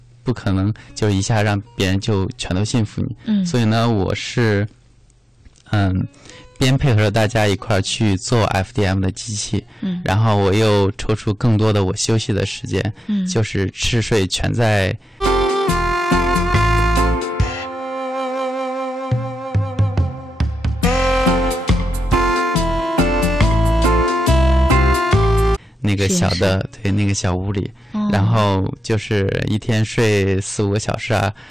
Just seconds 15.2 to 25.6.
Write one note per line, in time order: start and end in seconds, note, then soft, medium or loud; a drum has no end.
15.20 15.41 F1 loud
15.20 15.70 G4 loud
15.24 15.48 C4 medium
15.24 15.46 C4 medium
15.24 15.49 F4 medium
15.24 15.47 F4 medium
15.24 15.49 A4 medium
15.24 15.47 A4 medium
15.24 closed hi-hat medium
15.24 cabasa soft
15.49 15.68 C4 medium
15.49 15.68 F4 medium
15.49 15.69 A4 medium
15.49 closed hi-hat medium
15.68 15.90 E1 medium
15.68 15.83 E2 medium
15.68 16.54 F4 loud
15.68 closed hi-hat medium
15.68 cabasa medium
16.11 16.33 F1 loud
16.11 16.26 F2 medium
16.11 16.35 C4 loud
16.11 16.32 C4 medium
16.11 16.35 F4 medium
16.11 16.33 F4 medium
16.11 16.35 A4 loud
16.11 16.33 A4 medium
16.11 closed hi-hat medium
16.11 cabasa medium
16.35 16.53 F1 medium
16.35 16.46 F2 medium
16.35 muted clean electric guitar stroke soft
16.35 closed hi-hat medium
16.35 cabasa medium
16.54 17.13 A1 medium
16.54 16.80 A2 medium
16.54 17.11 F4 loud
16.54 kick loud
16.54 cross-stick medium
16.54 closed hi-hat medium
16.77 muted clean electric guitar stroke soft
16.77 cabasa soft
16.96 17.20 C4 medium
16.96 17.18 C4 medium
16.96 17.20 F4 medium
16.96 17.18 F4 medium
16.96 17.21 A4 loud
16.96 17.19 A4 medium
16.96 closed hi-hat medium
16.96 cabasa medium
17.21 17.40 C4 medium
17.21 17.40 F4 medium
17.21 17.40 A4 medium
17.21 closed hi-hat medium
17.40 20.37 C4 medium
17.40 kick loud
17.40 crash medium
19.11 high tom medium
19.55 mid tom medium
19.79 mid tom medium
19.97 mid tom medium
20.40 floor tom loud
20.65 floor tom medium
20.83 21.21 F1 loud
20.83 21.09 F2 medium
20.83 21.66 C4 loud
20.83 crash loud
20.83 cabasa medium
21.26 21.48 F1 loud
21.26 21.41 F2 medium
21.26 21.50 C4 medium
21.26 21.48 C4 loud
21.26 21.50 F4 medium
21.26 21.48 F4 medium
21.26 21.51 A4 loud
21.26 21.48 A4 medium
21.26 closed hi-hat medium
21.26 cabasa medium
21.50 closed hi-hat medium
21.50 cabasa medium
21.68 22.28 F1 loud
21.68 21.95 F2 medium
21.68 kick loud
21.68 cross-stick loud
21.68 closed hi-hat medium
21.94 cabasa medium
22.11 22.35 C4 medium
22.11 22.33 C4 medium
22.11 22.35 F4 medium
22.11 22.57 F4 medium
22.11 22.34 F4 medium
22.11 22.36 A4 loud
22.11 22.34 A4 medium
22.11 kick medium
22.11 open hi-hat medium
22.11 cabasa soft
22.36 22.55 C4 medium
22.36 22.55 F4 medium
22.36 22.55 A4 medium
22.36 muted clean electric guitar stroke soft
22.36 closed hi-hat soft
22.55 22.77 E1 loud
22.55 22.70 E2 loud
22.55 23.00 E4 medium
22.55 closed hi-hat medium
22.55 cabasa medium
22.98 23.20 F1 loud
22.98 23.13 F2 medium
22.98 23.22 C4 loud
22.98 23.19 C4 medium
22.98 23.44 D4 medium
22.98 23.22 F4 loud
22.98 23.19 F4 loud
22.98 23.22 A4 loud
22.98 23.20 A4 loud
22.98 closed hi-hat medium
22.98 cabasa medium
23.22 23.43 F1 medium
23.22 23.34 F2 medium
23.22 closed hi-hat medium
23.22 cabasa medium
23.41 24.00 A1 loud
23.41 23.67 A2 medium
23.41 23.87 E4 medium
23.41 kick loud
23.41 cross-stick loud
23.41 closed hi-hat loud
23.65 cabasa medium
23.82 24.06 C4 medium
23.82 24.05 C4 medium
23.82 24.07 F4 medium
23.82 24.05 F4 medium
23.82 24.27 F4 medium
23.82 24.08 A4 medium
23.82 closed hi-hat medium
23.82 cabasa medium
23.86 24.06 A4 medium
24.08 24.27 C4 medium
24.08 24.27 F4 medium
24.08 24.27 A4 medium
24.08 closed hi-hat soft
24.26 24.65 C2 loud
24.26 24.53 C3 medium
24.26 24.72 E4 loud
24.26 closed hi-hat loud
24.26 cabasa medium
24.70 24.92 C2 loud
24.70 24.84 C3 medium
24.70 24.94 C4 medium
24.70 24.91 E4 medium
24.70 24.94 E4 medium
24.70 25.15 F4 loud
24.70 24.91 G4 medium
24.70 24.94 G4 loud
24.70 24.92 C5 loud
24.70 closed hi-hat medium
24.70 cabasa medium
24.94 closed hi-hat medium
24.94 cabasa medium
25.11 25.57 A1 loud
25.11 25.38 A2 medium
25.11 25.57 G4 loud
25.11 kick loud
25.11 cross-stick loud
25.11 closed hi-hat medium
25.38 cabasa medium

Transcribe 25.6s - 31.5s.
那个小的对那个小屋里，然后就是一天睡四五个小时啊，